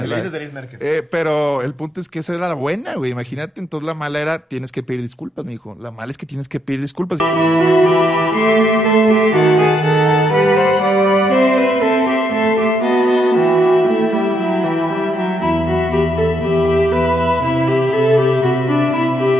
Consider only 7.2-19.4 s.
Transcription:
Already playing: G4 E5 B5
7.35 E3 E4 E5 B5
7.60 F#4 E5 B5
7.85 E3 G4 E5 B5
8.11 E5 B5
8.35 A3 G4 E5 C6
8.60 E5 C6
8.85 A3 A4 E5 C6
9.09 G4 E5 C6
9.34 D#3 F#4 F#5 A5
9.58 G#4 F#5 A5
9.83 D#3 A4 F#5 A5
10.08 F#5 A5
10.32 G3 B4 F#5 B5
10.57 C5 F#5 B5
10.82 G3 D5 F#5 B5
11.07 F#5 B5
11.31 C4 C5 E5 C6
11.57 B4 E5 C6
11.82 C4 A4 E5 C6
12.07 G4 E5 C6
12.32 A3 A4 E5 C6
12.58 G4 E5 C6
12.82 B3 F#4 D#5 A5
13.08 D#5 A5
13.35 E3 F#4 E5 G5
13.61 E5 G5
13.87 A3 E4 E5 G5
14.13 G3 E5 G5
14.38 F#3 E5 G5
14.64 E3 E5 G5
14.90 G3 E5 G5
15.15 F#3 E5 G5
15.41 E2 E4 E5 B5
15.66 F#4 E5 B5
15.92 E2 G4 E5 B5
16.17 A4 E5 B5
16.42 E2 G4 E5 B5
16.68 E5 B5
16.92 E2 B4 E5 B5
17.18 E5 B5
17.42 C3 E4 E5 B5
17.68 G4 E5 B5
17.93 C3 A4 E5 B5
18.17 G4 E5 B5
18.43 C3 F#4 E5 B5
18.68 D4 E5 B5
18.93 C3 E4 E5 B5
19.18 G4 E5 B5

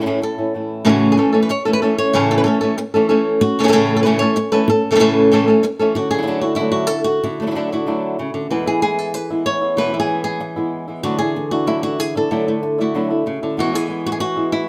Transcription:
Already playing: A2 C#4 E4 G#4
0.01 E3 A3 C#4 E4
0.06 A2 E3 A3 C#4 E4
0.22 A4, muted nylon-string guitar stroke
0.38 A3 C#4 E4
0.54 E3 A3 C#4 E4
0.85 A2 C#3 E3 A3 C#4 A4
0.89 F#4
1.12 G#4
1.17 E3 A3 C#4 A4
1.33 E3 A3 C#4 A4
1.43 B4
1.49 C#5, muted nylon-string guitar stroke
1.65 E3 A3 C#4 A4
1.73 B4
1.82 E3 A3 C#4 A4
1.98 C#5
2.13 A2 C#3 E3 A3 C#4 A4 B4
2.31 A4
2.38 B4
2.44 E3 A3 C#4 A4
2.61 E3 A3 C#4 A4
2.78 muted nylon-string guitar stroke
2.94 E3 A3 C#4 A4
3.09 E3 A3 C#4 A4
3.41 F#4, muted nylon-string guitar stroke
3.59 C#3 E3 A3 C#4 A4
3.64 C#3 E3 A3 C#4 G#4 A4
3.68 C#3 E3 A3 C#4 A4
3.72 A2 C#3 E3 A3 C#4 A4
3.96 A4
4.03 A2 C#3 E3 A3 C#4 B4
4.07 A4
4.19 A3 C#4 A4 C#5
4.23 E3
4.36 muted nylon-string guitar stroke
4.52 E3 A3 C#4 A4 B4
4.68 A4, muted nylon-string guitar stroke
4.91 C#3 E3 A3 C#4 A4
4.96 C#3 E3 A3 C#4 A4
5.00 A2 C#3 E3 A3 C#4 A4
5.32 A2 C#3 E3 A3 C#4 A4
5.48 E3 A3 C#4 A4
5.63 muted nylon-string guitar stroke
5.79 E3 A3 C#4 A4
5.95 D3 F#4, muted nylon-string guitar stroke
6.11 F#3 A3 D4 E4 G#4
6.18 F#3 A3 D4 E4
6.22 F#3 A3 D4 E4
6.27 D3 F#3 A3 D4 E4
6.41 A3 D4 E4 F#4
6.55 E4 F#4
6.60 D3 F#3 A3 D4 E4
6.72 F#4
6.87 A4
6.91 muted nylon-string guitar stroke
7.04 F#4
7.24 D3 E4, muted nylon-string guitar stroke
7.40 F#3 A3 D4 E4
7.47 F#3 A3 D4 E4
7.51 F#3 A3 D4 E4
7.55 D3 F#3 A3 D4 E4
7.72 A3 D4 E4 F#4
7.86 D3 F#3 A3 D4 E4
8.18 C#3, muted nylon-string guitar stroke
8.34 D3
8.50 E2 B2 E3 G#3 B3 E4 B4
8.66 E3 G#3 B3 E4 G#4
8.82 E3 G#3 B3 E4 G#4
8.99 A4
9.14 B4, muted nylon-string guitar stroke
9.30 E3 G#3 B3 E4
9.46 C#5
9.61 E3 G#3 B3 E4
9.77 E2 B2 E3 G#3 B3 E4 B4
9.93 E3 G#3 B3 E4
10.00 G#4
10.08 E3 G#3 B3 E4
10.24 G#4
10.40 muted nylon-string guitar stroke
10.56 E3 G#3 B3 E4
10.88 E3 G#3 B3 E4
11.03 D3 F#3 A3 D4 E4 F#4
11.19 A3 D4 E4 G#4
11.36 muted nylon-string guitar stroke
11.51 A3 D4 E4 F#4
11.67 D3 F#3 A3 D4 E4
11.83 A3 D4 E4 F#4
11.99 G#4, muted nylon-string guitar stroke
12.15 A3 D4 E4 A4
12.31 D3 F#3 A3 D4 E4
12.47 A3 D4 E4
12.62 muted nylon-string guitar stroke
12.78 A3 D4 E4 F#4
12.95 D3 F#3 A3 D4 E4
13.10 A3 D4 E4
13.26 C#3, muted nylon-string guitar stroke
13.42 D3 A3 D4 E4
13.57 E2 B2 E3 G#3 B3 E4 F#4
13.73 E3 G#3 B3 E4 G#4
13.88 E3 G#3 B3 E4
14.06 F#4
14.12 G#4
14.20 F#4, muted nylon-string guitar stroke
14.36 E3 G#3 B3 E4
14.52 E4

